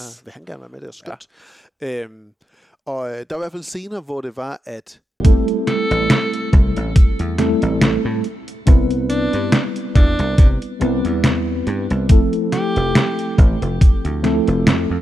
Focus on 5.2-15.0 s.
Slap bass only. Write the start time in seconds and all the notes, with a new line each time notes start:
5.91 A1
6.53 C2
6.77 A1
7.20 E2
7.62 A1
8.05 A2
8.67 C2
9.34 G2
9.95 E2
10.19 C2
10.38 C3
10.81 C2
11.05 E2
11.67 G2
11.91 C2
12.76 F1
13.38 A1
13.62 F1
14.05 D2
14.48 F1
14.67 F2
14.91 F2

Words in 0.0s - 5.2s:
Der vil han gerne være med, det er skønt. Ja. Øhm, og øh, der var i hvert fald scener, hvor det var, at